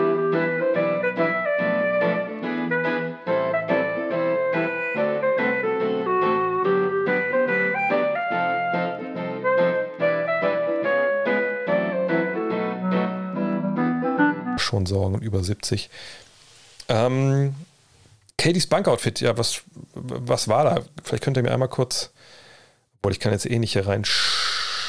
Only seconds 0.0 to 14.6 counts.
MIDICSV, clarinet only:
0, 0, Header, 1, 2, 480
1, 0, Start_track
1, 0, Key_signature, 1, "minor"
1, 0, Tempo, 419874
1, 1803, Time_signature, 4, 2, 24, 8
1, 16660, End_track
2, 0, Start_track
2, 0, Title_t, "Clarinet"
2, 0, Program_c, 0, 71
2, 0, Note_on_c, 0, 67, 74
2, 171, Note_off_c, 0, 67, 0
2, 202, Note_on_c, 0, 67, 68
2, 399, Note_on_c, 0, 71, 79
2, 416, Note_off_c, 0, 67, 0
2, 697, Note_on_c, 0, 72, 78
2, 714, Note_off_c, 0, 71, 0
2, 856, Note_off_c, 0, 72, 0
2, 863, Note_on_c, 0, 74, 79
2, 1129, Note_off_c, 0, 74, 0
2, 1177, Note_on_c, 0, 71, 78
2, 1251, Note_off_c, 0, 71, 0
2, 1364, Note_on_c, 0, 76, 83
2, 1669, Note_on_c, 0, 74, 87
2, 1687, Note_off_c, 0, 76, 0
2, 2606, Note_off_c, 0, 74, 0
2, 3094, Note_on_c, 0, 71, 72
2, 3526, Note_off_c, 0, 71, 0
2, 3744, Note_on_c, 0, 72, 75
2, 4011, Note_off_c, 0, 72, 0
2, 4043, Note_on_c, 0, 76, 72
2, 4121, Note_off_c, 0, 76, 0
2, 4223, Note_on_c, 0, 74, 80
2, 4701, Note_on_c, 0, 72, 82
2, 4719, Note_off_c, 0, 74, 0
2, 5186, Note_on_c, 0, 71, 76
2, 5204, Note_off_c, 0, 72, 0
2, 5658, Note_off_c, 0, 71, 0
2, 5684, Note_on_c, 0, 74, 80
2, 5943, Note_off_c, 0, 74, 0
2, 5972, Note_on_c, 0, 72, 72
2, 6150, Note_on_c, 0, 71, 73
2, 6167, Note_off_c, 0, 72, 0
2, 6430, Note_off_c, 0, 71, 0
2, 6437, Note_on_c, 0, 69, 87
2, 6930, Note_on_c, 0, 66, 79
2, 6947, Note_off_c, 0, 69, 0
2, 7582, Note_off_c, 0, 66, 0
2, 7602, Note_on_c, 0, 67, 76
2, 7862, Note_off_c, 0, 67, 0
2, 7893, Note_on_c, 0, 67, 73
2, 8051, Note_off_c, 0, 67, 0
2, 8086, Note_on_c, 0, 71, 76
2, 8345, Note_off_c, 0, 71, 0
2, 8378, Note_on_c, 0, 72, 81
2, 8534, Note_off_c, 0, 72, 0
2, 8547, Note_on_c, 0, 71, 86
2, 8862, Note_on_c, 0, 79, 83
2, 8879, Note_off_c, 0, 71, 0
2, 9028, Note_off_c, 0, 79, 0
2, 9043, Note_on_c, 0, 74, 84
2, 9326, Note_on_c, 0, 77, 82
2, 9343, Note_off_c, 0, 74, 0
2, 10276, Note_off_c, 0, 77, 0
2, 10796, Note_on_c, 0, 72, 85
2, 11219, Note_off_c, 0, 72, 0
2, 11449, Note_on_c, 0, 74, 87
2, 11706, Note_off_c, 0, 74, 0
2, 11747, Note_on_c, 0, 76, 82
2, 11899, Note_off_c, 0, 76, 0
2, 11922, Note_on_c, 0, 74, 80
2, 12353, Note_off_c, 0, 74, 0
2, 12401, Note_on_c, 0, 73, 83
2, 12832, Note_off_c, 0, 73, 0
2, 12879, Note_on_c, 0, 71, 74
2, 13310, Note_off_c, 0, 71, 0
2, 13349, Note_on_c, 0, 74, 77
2, 13640, Note_on_c, 0, 72, 70
2, 13657, Note_off_c, 0, 74, 0
2, 13815, Note_off_c, 0, 72, 0
2, 13822, Note_on_c, 0, 71, 73
2, 14089, Note_off_c, 0, 71, 0
2, 14126, Note_on_c, 0, 69, 69
2, 14560, Note_off_c, 0, 69, 0
2, 14625, Note_on_c, 0, 54, 72
2, 15272, Note_on_c, 0, 55, 76
2, 15289, Note_off_c, 0, 54, 0
2, 15552, Note_off_c, 0, 55, 0
2, 15565, Note_on_c, 0, 55, 67
2, 15723, Note_off_c, 0, 55, 0
2, 15742, Note_on_c, 0, 59, 80
2, 16006, Note_off_c, 0, 59, 0
2, 16044, Note_on_c, 0, 60, 85
2, 16201, Note_off_c, 0, 60, 0
2, 16217, Note_on_c, 0, 62, 88
2, 16345, Note_off_c, 0, 62, 0
2, 16510, Note_on_c, 0, 59, 78
2, 16660, Note_off_c, 0, 59, 0
2, 16660, End_track
0, 0, End_of_file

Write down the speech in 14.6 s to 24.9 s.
schon Sorgen über 70. Ähm, Katie's Bankoutfit, ja, was, was war da? Vielleicht könnt ihr mir einmal kurz, obwohl ich kann jetzt eh nicht hier rein,